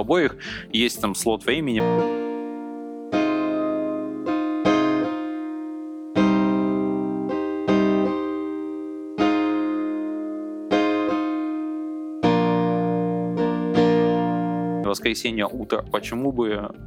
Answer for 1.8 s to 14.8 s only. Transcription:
1.80 1.98 A#2 medium
1.80 1.98 F3 medium
1.80 1.98 A#3 medium
1.80 1.99 D4 medium
1.80 1.98 F4 medium
1.80 1.97 A#4 medium
1.99 3.12 A#3 soft
1.99 3.13 D4 soft
1.99 3.13 F4 soft
1.99 3.12 A#4 medium
3.12 4.26 C3 medium
3.12 4.26 G#3 medium
3.12 4.28 D#4 medium
3.12 4.26 F4 medium
3.12 4.26 C5 medium
4.26 4.64 D#4 soft
4.26 4.65 F4 soft
4.26 4.64 C5 medium
4.65 5.02 C3 medium
4.65 5.03 G#3 medium
4.65 5.03 D#4 medium
4.65 5.03 F4 medium
4.65 5.02 C5 loud
5.03 6.16 D#4 soft
5.03 6.17 F4 soft
5.03 6.17 C5 medium
6.15 7.30 C3 medium
6.15 7.30 G3 medium
6.15 7.31 D#4 medium
6.15 7.29 G4 medium
6.15 7.29 C5 loud
7.29 7.67 D#4 soft
7.29 7.67 G4 soft
7.29 7.68 C5 medium
7.68 8.06 C3 medium
7.68 8.06 G3 medium
7.68 8.06 D#4 medium
7.68 8.05 G4 medium
7.68 8.04 C5 medium
8.05 9.19 D#4 soft
8.05 9.20 G4 soft
8.05 9.21 C5 medium
9.18 10.70 G#3 medium
9.18 10.70 D#4 medium
9.18 10.72 F4 medium
9.18 10.71 C5 medium
10.71 11.09 G#3 medium
10.71 11.10 D#4 medium
10.71 11.09 F4 medium
10.71 11.07 C5 loud
11.09 12.23 D#4 soft
11.09 12.24 F4 soft
11.09 12.23 C5 medium
12.23 13.37 A#2 medium
12.23 13.74 F3 medium
12.23 13.37 A#3 medium
12.23 13.37 D4 loud
12.23 13.38 F4 medium
12.23 13.36 A#4 medium
13.37 13.74 A#3 soft
13.37 13.75 D4 soft
13.37 13.75 F4 soft
13.37 13.75 A#4 medium
13.74 14.84 A#2 medium
13.74 14.84 F3 medium
13.74 14.84 A#3 medium
13.74 14.84 D4 medium
13.74 14.84 F4 loud
13.74 14.84 A#4 medium

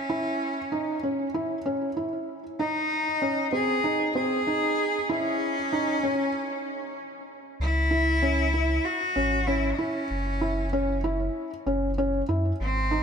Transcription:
0.00 1.03 C#4 medium
0.10 0.56 E4 medium
0.72 0.95 D#4 medium
1.03 1.26 C#4 medium
1.34 1.58 E4 medium
1.66 1.89 C#4 medium
1.97 2.43 E4 medium
2.59 3.49 D#4 loud
2.59 3.06 D#4 medium
3.22 3.45 C#4 medium
3.52 3.76 C4 medium
3.52 4.12 G#4 loud
3.84 4.07 D#4 medium
4.15 4.39 C4 medium
4.15 5.11 G#4 loud
4.47 4.93 D#4 medium
5.09 6.97 C#4 loud
5.09 5.56 E4 medium
5.73 5.95 D#4 medium
6.03 6.26 C#4 medium
7.60 8.79 C#2 medium
7.60 8.86 E4 loud
7.91 8.14 E4 medium
8.22 8.45 C#4 medium
8.54 9.00 E4 medium
8.84 9.48 F#4 loud
9.16 9.73 G#1 medium
9.16 9.39 C#4 medium
9.46 9.70 C#4 medium
9.46 9.80 E4 medium
9.78 11.03 C#4 medium
9.78 10.02 E4 medium
10.11 11.29 F#1 medium
10.41 10.64 E4 medium
10.73 10.96 C#4 medium
11.04 11.50 E4 medium
11.66 12.23 F#1 medium
11.66 11.89 C#4 medium
11.98 12.21 C#4 medium
12.29 12.53 F#2 medium
12.29 12.52 E4 medium
12.60 13.02 G#1 loud
12.60 13.02 C4 medium
12.91 13.02 D#4 medium

